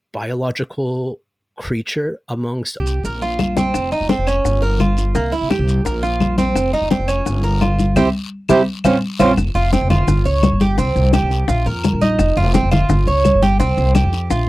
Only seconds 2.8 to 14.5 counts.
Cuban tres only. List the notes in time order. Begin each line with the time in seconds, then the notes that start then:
Already playing: G4
3.05 A#4
3.22 F4
3.57 C4
3.92 D#4
4.09 C4
4.27 C#4
4.62 A#4
4.80 F4
5.15 A#3
5.32 E4
5.50 G4
5.85 A#4
6.03 F4
6.38 C4
6.73 D#4
6.91 C4
7.08 C#4
7.44 A#4
7.61 F4
7.96 C4 E4 G4
8.49 C4 E4 G4
8.85 C4 C#4 F4
9.20 C4 C#4 F4
9.55 F4
9.73 C4
9.90 F4
10.26 C#5
10.61 G4
10.78 C4
11.14 G4
11.49 F4
11.66 A#4
12.02 D#4
12.37 F4
12.54 C4
12.71 F4
13.07 C#5
13.43 G4
13.60 C4
13.95 G4
14.31 F4